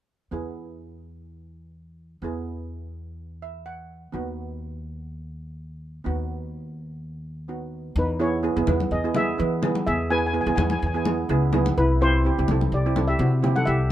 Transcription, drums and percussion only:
8.67 high conga, low conga
8.80 high conga
9.15 high conga, low conga
9.63 high conga, low conga
9.75 high conga
10.58 high conga, low conga
10.70 high conga
11.05 high conga
11.53 high conga, low conga
11.66 high conga
12.48 high conga, low conga
12.61 high conga
12.96 high conga, low conga
13.44 high conga, low conga
13.56 high conga

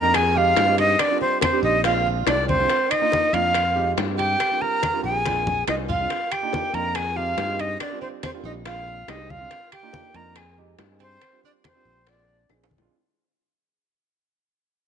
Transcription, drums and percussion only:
0.14 high bongo, high conga, high timbale, claves
0.36 high conga
0.56 high bongo, low bongo, high conga, high timbale, low timbale
0.78 high conga, high timbale
0.99 high bongo, high conga, high timbale, claves
1.21 high bongo, high conga
1.41 high bongo, high conga, high timbale, low timbale, claves
1.63 high bongo, high conga
1.84 high bongo, high conga, high timbale
2.06 high bongo, high conga
2.27 high bongo, low bongo, high conga, high timbale, low timbale, claves
2.49 high conga
2.70 high bongo, high conga, high timbale
2.91 high conga, high timbale, claves
3.12 high bongo, high conga, low timbale
3.34 high timbale
3.54 high bongo, high conga, high timbale, claves
3.77 high conga
3.98 high bongo, low bongo, high conga, high timbale, low timbale
4.19 high conga, high timbale
4.40 high bongo, high conga, high timbale, claves
4.61 high bongo, high conga
4.83 high bongo, high conga, high timbale, low timbale, claves
5.04 high bongo, high conga
5.25 high bongo, high conga, high timbale
5.47 high bongo, low conga
5.68 high bongo, low bongo, high timbale, low timbale, claves
5.90 low conga
6.10 high bongo, high conga, high timbale
6.32 high conga, high timbale, claves
6.53 high bongo, high conga, low timbale
6.74 high timbale
6.95 high bongo, high conga, high timbale, claves
7.18 high conga
7.38 high bongo, low bongo, high conga, high timbale, low timbale
7.59 high conga, high timbale
7.80 high bongo, high conga, high timbale, claves
8.02 high bongo, high conga
8.23 high bongo, high conga, high timbale, low timbale, claves
8.45 high bongo, high conga
8.65 high bongo, high conga, high timbale
8.87 high bongo, high conga
9.08 high bongo, low bongo, high conga, high timbale, low timbale, claves
9.30 high conga
9.51 high bongo, high conga, high timbale
9.72 high conga, high timbale, claves
9.93 high bongo, high conga, low timbale
10.14 high timbale
10.36 high bongo, high conga, high timbale, claves
10.58 high conga
10.79 high bongo, low bongo, high conga, high timbale, low timbale
11.00 high conga, high timbale
11.21 high bongo, high conga, high timbale, claves
11.43 high bongo, high conga
11.64 high bongo, high conga, high timbale, low timbale, claves
11.86 high bongo, high conga
12.07 high bongo, high conga, high timbale
12.29 high bongo, high conga
12.49 high bongo, high conga, high timbale, claves
12.64 high bongo, high timbale
12.71 high conga
12.78 low bongo, low timbale

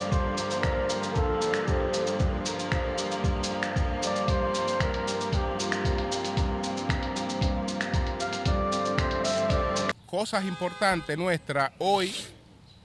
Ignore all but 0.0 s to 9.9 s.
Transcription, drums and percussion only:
0.12 kick, shaker
0.38 shaker
0.50 shaker
0.63 finger snap, kick, shaker
0.90 shaker
1.03 shaker
1.15 kick, shaker
1.42 shaker
1.54 finger snap, shaker
1.68 kick, shaker
1.94 shaker
2.07 shaker
2.20 kick, shaker
2.46 shaker
2.59 shaker
2.72 finger snap, kick, shaker
2.98 shaker
3.11 shaker
3.24 kick, shaker
3.44 shaker
3.63 finger snap, shaker
3.76 kick, shaker
4.03 shaker
4.16 shaker
4.28 kick, closed hi-hat, shaker
4.54 shaker
4.68 shaker
4.80 finger snap, kick, closed hi-hat, shaker
4.94 closed hi-hat
5.08 shaker
5.21 shaker
5.32 kick, closed hi-hat, shaker
5.60 shaker
5.72 finger snap, closed hi-hat, shaker
5.85 kick, closed hi-hat, shaker
5.98 closed hi-hat
6.12 shaker
6.25 closed hi-hat, shaker
6.37 kick, closed hi-hat, shaker
6.64 shaker
6.77 shaker
6.89 finger snap, kick, closed hi-hat, shaker
7.03 closed hi-hat
7.16 shaker
7.29 shaker
7.41 kick, closed hi-hat, shaker
7.68 shaker
7.81 finger snap, closed hi-hat, shaker
7.93 kick, closed hi-hat, shaker
8.07 closed hi-hat
8.20 shaker
8.33 closed hi-hat, shaker
8.45 kick, closed hi-hat, shaker
8.72 shaker
8.85 shaker
8.98 finger snap, kick, closed hi-hat, shaker
9.11 closed hi-hat
9.25 shaker
9.27 shaker
9.29 shaker
9.32 shaker
9.35 shaker
9.37 shaker
9.50 kick, closed hi-hat, shaker
9.76 shaker

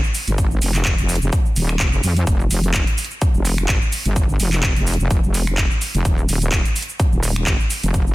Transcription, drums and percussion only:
0.04 shaker
0.15 open hi-hat, shaker
0.28 closed hi-hat, shaker
0.38 kick, closed hi-hat, shaker
0.51 shaker
0.62 open hi-hat, shaker
0.75 clap, closed hi-hat, shaker
0.85 kick, clap, closed hi-hat, shaker
0.98 closed hi-hat, shaker
1.09 open hi-hat, shaker
1.15 closed hi-hat
1.22 shaker
1.33 kick, closed hi-hat, shaker
1.46 shaker
1.56 open hi-hat, shaker
1.69 finger snap, shaker
1.80 kick, clap, closed hi-hat, shaker
1.93 shaker
2.03 open hi-hat, shaker
2.16 closed hi-hat, shaker
2.27 kick, closed hi-hat, shaker
2.40 shaker
2.51 open hi-hat, shaker
2.64 closed hi-hat, shaker
2.74 kick, clap, closed hi-hat, shaker
2.87 closed hi-hat, shaker
2.98 open hi-hat, shaker
3.04 closed hi-hat
3.11 shaker
3.22 kick, closed hi-hat, shaker
3.35 shaker
3.45 open hi-hat, shaker
3.58 finger snap, closed hi-hat, shaker
3.69 kick, clap, closed hi-hat, shaker
3.82 shaker
3.92 open hi-hat, shaker
4.05 closed hi-hat, shaker
4.16 kick, closed hi-hat, shaker
4.29 shaker
4.40 open hi-hat, shaker
4.53 clap, closed hi-hat, shaker
4.63 kick, clap, closed hi-hat, shaker
4.76 closed hi-hat, shaker
4.87 open hi-hat, shaker
4.94 closed hi-hat
5.00 shaker
5.11 kick, closed hi-hat, shaker
5.24 shaker
5.34 open hi-hat, shaker
5.47 finger snap, closed hi-hat, shaker
5.58 kick, clap, closed hi-hat, shaker
5.71 shaker
5.82 open hi-hat, shaker
5.95 closed hi-hat, shaker
6.05 kick, closed hi-hat, shaker
6.18 shaker
6.29 open hi-hat, shaker
6.42 closed hi-hat, shaker
6.52 kick, clap, closed hi-hat, shaker
6.65 closed hi-hat, shaker
6.76 open hi-hat, shaker
6.82 closed hi-hat
6.89 shaker
7.00 kick, closed hi-hat, shaker
7.13 shaker
7.23 open hi-hat, shaker
7.36 finger snap, shaker
7.47 kick, clap, closed hi-hat, shaker
7.60 shaker
7.70 open hi-hat, shaker
7.83 closed hi-hat, shaker
7.94 kick, closed hi-hat, shaker
8.07 shaker

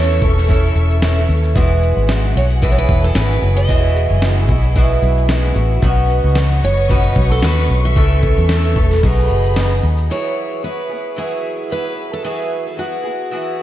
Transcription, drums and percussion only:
0.22 kick, shaker
0.37 snare, shaker
0.49 kick, shaker
0.76 shaker
0.91 shaker
1.02 snare, shaker
1.29 shaker
1.44 shaker
1.56 kick, shaker
1.83 shaker
2.09 snare, shaker
2.36 shaker
2.50 shaker
2.62 kick, shaker
2.89 kick, shaker
3.04 shaker
3.15 snare, shaker
3.42 shaker
3.69 kick, shaker
3.96 shaker
4.22 snare, shaker
4.49 kick, shaker
4.64 shaker
4.76 kick, shaker
5.02 shaker
5.18 shaker
5.29 snare, shaker
5.55 shaker
5.82 kick, shaker
6.10 shaker
6.35 snare, shaker
6.63 shaker
6.77 shaker
6.89 kick, shaker
7.16 kick, shaker
7.31 shaker
7.43 snare, shaker
7.69 shaker
7.96 kick, shaker
8.23 kick, shaker
8.38 shaker
8.49 snare, shaker
8.76 kick, shaker
8.91 snare, shaker
9.03 kick, shaker
9.30 shaker
9.45 shaker
9.56 snare, shaker
9.83 shaker
9.98 shaker

